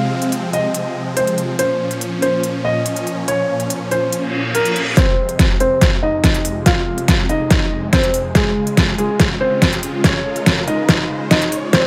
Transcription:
Already playing: C3 F3 G#3 C4 F5
0.22 closed hi-hat
0.32 closed hi-hat
0.53 D#5, closed hi-hat
0.74 closed hi-hat
1.17 C5, closed hi-hat
1.27 closed hi-hat
1.38 closed hi-hat
1.59 A#2 C#4 C5, closed hi-hat
1.91 closed hi-hat
2.01 closed hi-hat
2.22 C5, closed hi-hat
2.43 closed hi-hat
2.65 D#5
2.86 closed hi-hat
2.96 closed hi-hat
3.07 closed hi-hat
3.28 C#5, closed hi-hat
3.60 closed hi-hat
3.70 closed hi-hat
3.91 C5, closed hi-hat
4.12 closed hi-hat, reverse cymbal
4.55 A#4, closed hi-hat
4.65 closed hi-hat
4.76 closed hi-hat
4.97 F2 C3 G#3 C4 C5, kick, snare, closed hi-hat, riser
5.29 closed hi-hat
5.39 kick, snare, closed hi-hat
5.60 C4 C5, closed hi-hat
5.81 kick, snare, closed hi-hat
6.03 D#4 D#5
6.24 kick, snare, closed hi-hat
6.34 closed hi-hat
6.45 open hi-hat
6.66 F4 F5, kick, snare, closed hi-hat
6.98 closed hi-hat
7.08 kick, snare, closed hi-hat
7.29 D#4 D#5, closed hi-hat
7.50 kick, snare, closed hi-hat
7.93 C4 C5, kick, snare, closed hi-hat
8.03 closed hi-hat
8.14 open hi-hat
8.35 C#3 G#3 F4 G#4, kick, snare, closed hi-hat
8.67 closed hi-hat
8.77 kick, snare, closed hi-hat
8.98 G#3 G#4, closed hi-hat
9.20 kick, snare, closed hi-hat
9.41 C4 C5
9.62 kick, snare, closed hi-hat
9.72 closed hi-hat
9.83 open hi-hat
10.04 C#4 C#5, kick, snare, closed hi-hat
10.36 closed hi-hat
10.46 kick, snare, closed hi-hat
10.68 D#4 D#5, open hi-hat
10.89 kick, snare, closed hi-hat
11.31 D#4 D#5, kick, snare, closed hi-hat
11.42 closed hi-hat
11.52 open hi-hat
11.73 C3 F3 C4 C5, kick, snare, closed hi-hat

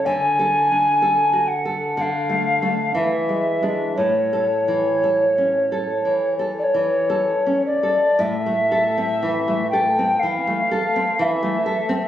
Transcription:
0.06 D3 G#5
0.39 A4
0.71 D4
1.02 A4
1.33 F#4
1.48 F#5
1.65 A4
1.97 D3 F#5
2.01 F5
2.29 A3
2.62 A3 D4
2.95 E3 E5
3.29 G#3
3.62 G#3 D4
3.97 A2 C#5
4.33 A4
4.68 E3
5.03 A4
5.38 C#4
5.72 A4
6.05 E3
6.39 A4
6.59 D5
6.64 C#5
6.74 E3
7.10 A4
7.46 C#4
7.66 D5
7.83 A4
8.19 A2 E5
8.46 A3
8.72 A4
8.98 C4
9.23 E3
9.48 A3
9.71 A4 G5
9.99 C4
10.20 E3 F5
10.47 A3
10.71 A4
10.96 C4
11.18 E3 E5 F5
11.43 A3
11.66 A4
11.89 C4

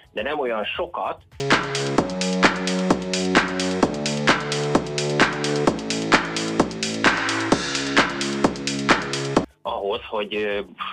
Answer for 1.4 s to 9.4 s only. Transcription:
Already playing: C#2
1.40 closed hi-hat
1.52 kick, clap, closed hi-hat
1.63 closed hi-hat
1.75 open hi-hat, ride
1.87 closed hi-hat
1.98 F#2, kick, closed hi-hat
2.10 closed hi-hat
2.21 open hi-hat, ride
2.33 closed hi-hat
2.44 kick, clap, closed hi-hat
2.56 closed hi-hat
2.67 open hi-hat, ride
2.79 closed hi-hat
2.90 kick, closed hi-hat
3.02 closed hi-hat
3.13 open hi-hat, ride
3.25 closed hi-hat
3.36 kick, clap, closed hi-hat
3.48 closed hi-hat
3.60 open hi-hat, ride
3.71 closed hi-hat
3.83 D2, kick, closed hi-hat
3.94 closed hi-hat
4.06 open hi-hat, ride
4.17 closed hi-hat
4.29 kick, clap, closed hi-hat
4.40 closed hi-hat
4.52 open hi-hat, ride
4.63 closed hi-hat
4.75 kick, closed hi-hat
4.87 closed hi-hat
4.98 open hi-hat, ride
5.10 closed hi-hat
5.21 kick, clap, closed hi-hat
5.33 closed hi-hat
5.44 open hi-hat, ride
5.56 closed hi-hat
5.67 A1, kick, closed hi-hat
5.79 closed hi-hat
5.90 open hi-hat, ride
6.02 closed hi-hat
6.13 kick, clap, closed hi-hat
6.25 closed hi-hat
6.36 open hi-hat, ride
6.48 closed hi-hat
6.60 kick, closed hi-hat
6.71 closed hi-hat
6.83 open hi-hat, ride
6.94 closed hi-hat
7.06 kick, clap, closed hi-hat
7.17 closed hi-hat
7.29 open hi-hat, ride
7.40 closed hi-hat
7.52 C#2, kick, closed hi-hat, crash
7.64 closed hi-hat
7.75 open hi-hat, ride
7.87 closed hi-hat
7.98 kick, clap, closed hi-hat
8.10 closed hi-hat
8.21 open hi-hat, ride
8.33 closed hi-hat
8.44 kick, closed hi-hat
8.56 closed hi-hat
8.67 open hi-hat, ride
8.79 closed hi-hat
8.90 kick, clap, closed hi-hat
9.02 closed hi-hat
9.13 open hi-hat, ride
9.25 closed hi-hat
9.36 F#2, kick, closed hi-hat

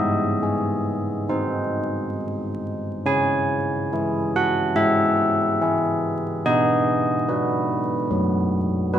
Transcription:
Already playing: G#3 D#5
0.43 G#4
1.29 D#4 C5
3.06 C#4 G#5
3.93 E4 G#4
4.36 F#5
4.75 G#3 E5
5.61 E4 G#4
6.46 B3 D#5
7.29 F#4 B4
8.11 F#3
8.94 F#4 B4

